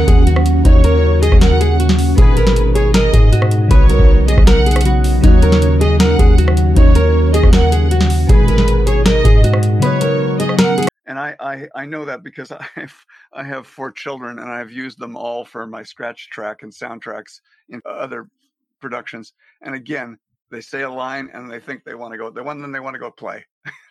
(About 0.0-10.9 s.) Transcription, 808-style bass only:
0, 0, Header, 1, 2, 480
1, 0, Start_track
1, 0, Key_signature, -6, "minor"
1, 0, Tempo, 382166
1, 818, Time_signature, 4, 2, 24, 8
1, 13674, End_track
2, 0, Start_track
2, 0, Title_t, "808-style bass"
2, 0, Program_c, 0, 38
2, 96, Note_on_c, 0, 39, 110
2, 788, Note_off_c, 0, 39, 0
2, 817, Note_on_c, 0, 39, 115
2, 1624, Note_off_c, 0, 39, 0
2, 1657, Note_on_c, 0, 39, 102
2, 2694, Note_off_c, 0, 39, 0
2, 2737, Note_on_c, 0, 32, 110
2, 3889, Note_off_c, 0, 32, 0
2, 3935, Note_on_c, 0, 44, 109
2, 4628, Note_off_c, 0, 44, 0
2, 4657, Note_on_c, 0, 35, 113
2, 5003, Note_off_c, 0, 35, 0
2, 5017, Note_on_c, 0, 35, 105
2, 5478, Note_off_c, 0, 35, 0
2, 5497, Note_on_c, 0, 35, 107
2, 6534, Note_off_c, 0, 35, 0
2, 6577, Note_on_c, 0, 39, 113
2, 7729, Note_off_c, 0, 39, 0
2, 7776, Note_on_c, 0, 39, 114
2, 8468, Note_off_c, 0, 39, 0
2, 8497, Note_on_c, 0, 39, 112
2, 9304, Note_off_c, 0, 39, 0
2, 9337, Note_on_c, 0, 39, 105
2, 10374, Note_off_c, 0, 39, 0
2, 10417, Note_on_c, 0, 32, 111
2, 11569, Note_off_c, 0, 32, 0
2, 11616, Note_on_c, 0, 44, 108
2, 12308, Note_off_c, 0, 44, 0
2, 13674, End_track
0, 0, End_of_file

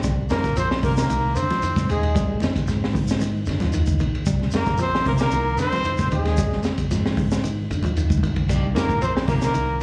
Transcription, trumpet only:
0, 0, Header, 1, 2, 480
1, 0, Start_track
1, 0, Key_signature, -3, "minor"
1, 0, Tempo, 528169
1, 36, Time_signature, 4, 2, 24, 8
1, 8926, End_track
2, 0, Start_track
2, 0, Title_t, "Trumpet"
2, 0, Program_c, 0, 56
2, 282, Note_on_c, 0, 70, 103
2, 503, Note_off_c, 0, 70, 0
2, 535, Note_on_c, 0, 72, 107
2, 639, Note_off_c, 0, 72, 0
2, 762, Note_on_c, 0, 70, 107
2, 872, Note_off_c, 0, 70, 0
2, 877, Note_on_c, 0, 70, 94
2, 1228, Note_on_c, 0, 72, 110
2, 1241, Note_off_c, 0, 70, 0
2, 1712, Note_off_c, 0, 72, 0
2, 1724, Note_on_c, 0, 68, 83
2, 2167, Note_off_c, 0, 68, 0
2, 4140, Note_on_c, 0, 70, 102
2, 4352, Note_off_c, 0, 70, 0
2, 4378, Note_on_c, 0, 72, 112
2, 4592, Note_off_c, 0, 72, 0
2, 4609, Note_on_c, 0, 70, 102
2, 4662, Note_off_c, 0, 70, 0
2, 4741, Note_on_c, 0, 70, 105
2, 5063, Note_off_c, 0, 70, 0
2, 5095, Note_on_c, 0, 72, 123
2, 5533, Note_off_c, 0, 72, 0
2, 5576, Note_on_c, 0, 68, 93
2, 6014, Note_off_c, 0, 68, 0
2, 7966, Note_on_c, 0, 70, 102
2, 8186, Note_off_c, 0, 70, 0
2, 8208, Note_on_c, 0, 72, 94
2, 8314, Note_off_c, 0, 72, 0
2, 8441, Note_on_c, 0, 70, 95
2, 8496, Note_off_c, 0, 70, 0
2, 8577, Note_on_c, 0, 70, 101
2, 8903, Note_off_c, 0, 70, 0
2, 8926, End_track
0, 0, End_of_file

